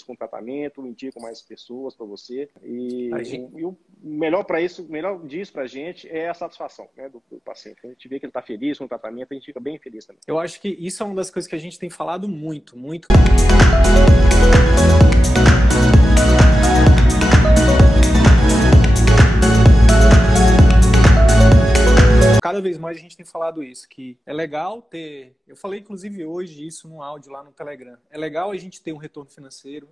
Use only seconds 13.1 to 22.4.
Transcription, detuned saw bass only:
X:1
M:4/4
L:1/16
Q:1/4=129
K:Bmix
V:1 name="Detuned saw bass" clef=bass
E,,,3 E,,,3 E,,,2 E,,,2 E,,,3 E,,3 | B,,,3 B,,,3 B,,,2 B,,,2 B,,,3 B,,,3 | B,,,3 B,,,3 B,,,2 B,,,3 B,,,2 B,,,3 | A,,,3 A,,,3 A,,,2 A,,,2 A,,,3 A,,,3 |
A,,,3 A,,,3 A,,,2 A,,,2 A,,,3 A,,3 |]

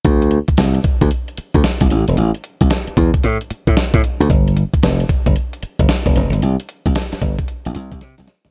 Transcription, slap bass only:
X:1
M:4/4
L:1/16
Q:"Swing 16ths" 1/4=113
K:Cmix
V:1 name="Slap bass" clef=bass
D,,3 z C,,2 z D,, z3 D,, z C,, A,,, E,,, | A,,, z2 C,, z2 E,, z A,, z2 A,, z A,, z D,, | G,,,3 z F,,,2 z G,,, z3 G,,, z F,,, F,,, G,,, | C,, z2 C,, z2 G,,, z2 B,,, C,, C,, C, C,, z G,,, |]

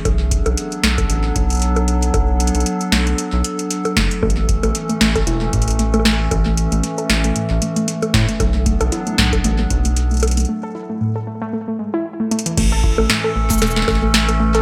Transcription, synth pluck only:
X:1
M:4/4
L:1/16
Q:"Swing 16ths" 1/4=115
K:A
V:1 name="Synth pluck"
z16 | z16 | A, A, z A, z A, A, A E A, A,, A A, A, A, A, | z A, z A, A, A E A, A,, A A, A, A, A, z A, |
z A, A, A E A, A,, A A, A, A, A, z A, z A, | A, A E A, A,, A A, A, A, A, G, E z A, A, E, | A, A E A, A,, A A, A, A, A, z A, z A, A, A |]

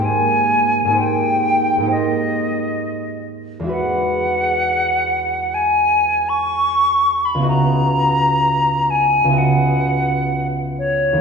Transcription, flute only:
X:1
M:4/4
L:1/16
Q:1/4=64
K:Elyd
V:1 name="Flute"
g4 =g4 d6 z2 | f8 g3 c'4 b | a6 g2 f6 c2 |]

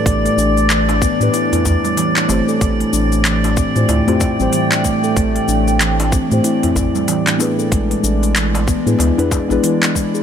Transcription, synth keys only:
X:1
M:4/4
L:1/16
Q:"Swing 16ths" 1/4=94
K:Flyd
V:1 name="Synth keys"
[A,DGB]6- [A,DGB] [A,DGB]6- [A,DGB] [A,CGc]2- | [A,CGc]6- [A,CGc] [A,CFGc]2 [A,CFGc]2 [A,CGc]4- [A,CGc]- | [A,CGc]6- [A,CGc] [A,CGc]6- [A,CGc] [B,DE^GB]2- | [B,DE^GB]6- [B,DEGB] [B,DEGB]2 [B,DEGB]2 [B,DEGB]4- [B,DEGB] |]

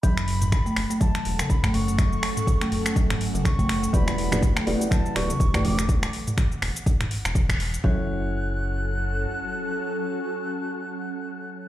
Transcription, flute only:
X:1
M:4/4
L:1/8
Q:"Swing 16ths" 1/4=123
K:F#m
V:1 name="Flute"
b4 a2 b c'- | c'4- c' z c'2 | b3 z a c'2 d' | z8 |
f'8- | f'8 |]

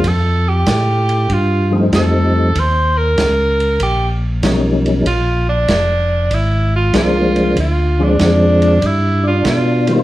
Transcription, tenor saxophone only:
X:1
M:4/4
L:1/16
Q:"Swing" 1/4=96
K:Fdor
V:1 name="Tenor saxophone"
=A2 G6 F2 z2 A4 | c2 B6 G2 z6 | F2 D6 =E2 F2 F4 | F2 D6 =E2 F2 F3 z |]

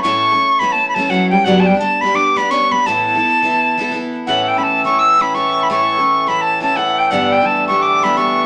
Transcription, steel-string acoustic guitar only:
X:1
M:4/4
L:1/16
Q:"Swing" 1/4=170
K:Amix
V:1 name="Steel-string acoustic guitar"
[A,,E,A,CA]3 [A,CA]3 [E,A,CA]4 [E,A,CA]2 [E,A,CA]4 | [G,,D,G,B,DG]3 [G,B,DG]3 [G,B,DG]4 [G,B,DG]2 [G,B,DG]4 | [A,,E,B,EA]3 [B,EA]3 [E,B,EA]4 [E,B,EA]2 [E,B,EA]4 | [A,,E,A,CA]3 [A,CA]3 [E,A,CA]4 [E,A,CA]2 [E,A,CA]4 |
[A,,E,A,CA]3 [A,CA]3 [E,A,CA]4 [E,A,CA]2 [E,A,CA]4 | [G,,D,G,B,DG]3 [G,DG]3 [G,B,DG]4 [G,B,DG]2 [G,B,DG]4 |]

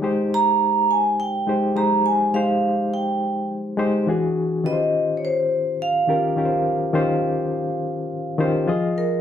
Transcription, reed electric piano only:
X:1
M:4/4
L:1/8
Q:"Swing 16ths" 1/4=104
K:Ab
V:1 name="Reed electric piano"
[A,EGc]4 z [A,EGc] [A,EGc]2 | [A,EGc]4 z [A,EGc] [=E,=D^F^G]2 | [E,DFG=Bc]4 z [E,DFG_B] [E,DFGBc]2 | [E,DFGc]4 z [E,DFGc] [F,FAe]2 |]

